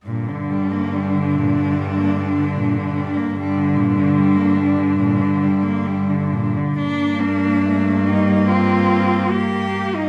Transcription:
<<
  \new Staff \with { instrumentName = "Cello" } { \time 4/4 \key g \minor \tempo 4 = 71 d'1 | d'2.~ d'8. r16 | d'4. ees'8 f'4 g'8. ees'16 | }
  \new Staff \with { instrumentName = "Cello" } { \time 4/4 \key g \minor d1 | d2.~ d8. r16 | bes4 a8 g8 c'4 bes4 | }
  \new Staff \with { instrumentName = "Cello" } { \clef bass \time 4/4 \key g \minor bes,16 d16 g16 bes16 g16 d16 bes,16 d16 g16 bes16 g16 d16 bes,16 d16 g16 bes16 | g16 d16 bes,16 d16 g16 bes16 g16 d16 bes,16 d16 g16 bes16 g16 d16 bes,16 d16 | d'8 bes2.~ bes8 | }
  \new Staff \with { instrumentName = "Cello" } { \clef bass \time 4/4 \key g \minor g,1 | g,2.~ g,8. r16 | g,1 | }
>>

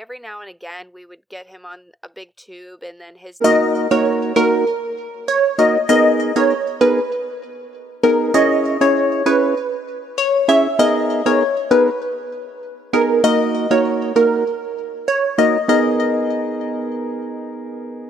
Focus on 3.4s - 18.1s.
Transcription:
<<
  \new Staff \with { instrumentName = "Synth pluck" } { \time 4/4 \key gis \minor \tempo 4 = 98 dis''16 r8 cis''16 r8 ais'16 r4 r16 cis''16 r16 dis''16 r16 | dis''16 r8 cis''16 r8 b'16 r4. r16 ais'16 r16 | dis''16 r8 cis''16 r8 b'16 r4 r16 cis''16 r16 e''16 r16 | dis''16 r8 cis''16 r8 b'16 r4. r16 ais'16 r16 |
dis''16 r8 cis''16 r8 ais'16 r4 r16 cis''16 r16 dis''16 r16 | dis''2. r4 | }
  \new Staff \with { instrumentName = "Synth stab" } { \time 4/4 \key gis \minor <ais dis' fis' ais'>8. <ais dis' fis' ais'>8. <ais dis' fis' ais'>8 r4. <ais dis' fis' ais'>16 r16 | <b dis' gis' ais'>8. <b dis' gis' ais'>16 r8 <b dis' gis' ais'>16 r4. r16 <b dis' gis' ais'>8 | <cis' e' gis' cis''>8. <cis' e' gis' cis''>8. <cis' e' gis' cis''>8 r4. <cis' e' gis' cis''>16 r16 | <b dis' gis' ais'>8. <b dis' gis' ais'>16 r8 <b dis' gis' ais'>16 r4. r16 <b dis' gis' ais'>8 |
<ais dis' fis' ais'>8. <ais dis' fis' ais'>8. <ais dis' fis' ais'>8 r4. <ais dis' fis' ais'>16 r16 | <b dis' gis' ais'>1 | }
>>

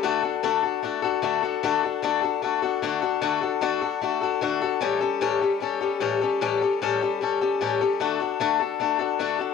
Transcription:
\new Staff \with { instrumentName = "Steel-string acoustic guitar" } { \time 4/4 \key d \major \tempo 4 = 151 <d a d' fis' a'>8 <d' fis' a'>8 <d a d' fis' a'>8 <d' fis' a'>8 <a d' fis' a'>8 <d' fis' a'>8 <d a d' fis' a'>8 <d' fis' a'>8 | <d a d' fis' a'>8 <d' fis' a'>8 <d a d' fis' a'>8 <d' fis' a'>8 <a d' fis' a'>8 <d' fis' a'>8 <d a d' fis' a'>8 <d' fis' a'>8 | <d a d' fis' a'>8 <d' fis' a'>8 <d a d' fis' a'>8 <d' fis' a'>8 <a d' fis' a'>8 <d' fis' a'>8 <d a d' fis' a'>8 <d' fis' a'>8 | <a, e g cis' g' a'>8 <g cis' g' a'>8 <a, e g cis' g' a'>8 <g cis' g' a'>8 <g cis' g' a'>8 <g cis' g' a'>8 <a, e g cis' g' a'>8 <g cis' g' a'>8 |
<a, e g cis' g' a'>8 <g cis' g' a'>8 <a, e g cis' g' a'>8 <g cis' g' a'>8 <g cis' g' a'>8 <g cis' g' a'>8 <a, e g cis' g' a'>8 <g cis' g' a'>8 | <d a d' fis' a'>8 <d' fis' a'>8 <d a d' fis' a'>8 <d' fis' a'>8 <a d' fis' a'>8 <d' fis' a'>8 <d a d' fis' a'>8 <d' fis' a'>8 | }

